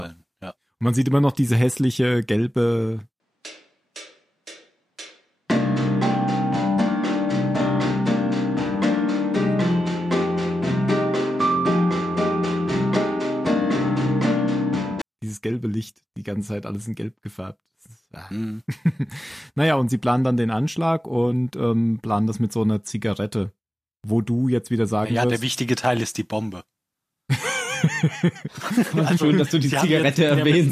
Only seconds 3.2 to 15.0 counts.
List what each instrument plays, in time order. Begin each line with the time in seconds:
3.45 closed hi-hat
3.96 closed hi-hat
4.47 closed hi-hat
4.99 closed hi-hat
5.50 upright bass C2, nylon-string guitar C3 D#3 A#3 D4, kick, cross-stick, snare
5.76 upright bass C2, snare
6.01 nylon-string guitar D#3 A#3 D4, tine electric piano G5, cross-stick, snare
6.27 kick, snare
6.52 nylon-string guitar G2, upright bass G2, kick, snare
6.78 nylon-string guitar D#3 A#3 D4, snare
7.04 cross-stick, snare
7.29 upright bass C2, kick, snare
7.54 upright bass C2, nylon-string guitar C3 D#3 A#3 D4, kick, snare
7.80 upright bass C2, cross-stick, snare
8.05 nylon-string guitar D#3 A#3 D4, snare
8.31 kick, snare
8.57 nylon-string guitar G2, upright bass G2, kick, snare
8.82 nylon-string guitar D#3 A#3 D4, cross-stick, snare
9.08 snare
9.34 upright bass C2, nylon-string guitar G#3 D#4 G4, kick, snare
9.59 upright bass F2, nylon-string guitar F3, kick, cross-stick, snare
9.85 upright bass F2, snare
10.11 nylon-string guitar G#3 D#4 G4, cross-stick, snare
10.37 kick, snare
10.62 upright bass C2, nylon-string guitar C3, kick, snare
10.88 nylon-string guitar G#3 D#4 G4, snare
11.14 cross-stick, snare
11.39 upright bass F2, tine electric piano D6, kick, snare
11.65 upright bass F2, nylon-string guitar F3 G#3 D#4 G4, kick, snare
11.91 upright bass F2, cross-stick, snare
12.16 nylon-string guitar G#3 D#4 G4, snare
12.42 kick, snare
12.68 upright bass C2, nylon-string guitar C3, kick, snare
12.93 nylon-string guitar G#3 D#4 G4, cross-stick, snare
13.19 snare
13.45 upright bass G2, nylon-string guitar D#3 A#3 D4, kick, snare
13.70 upright bass C2, nylon-string guitar C3, kick, cross-stick, snare
13.96 upright bass C2, snare
14.21 nylon-string guitar D#3 A#3 D4, cross-stick, snare
14.47 kick, snare
14.73 upright bass G2, nylon-string guitar G2, kick, snare
14.98 snare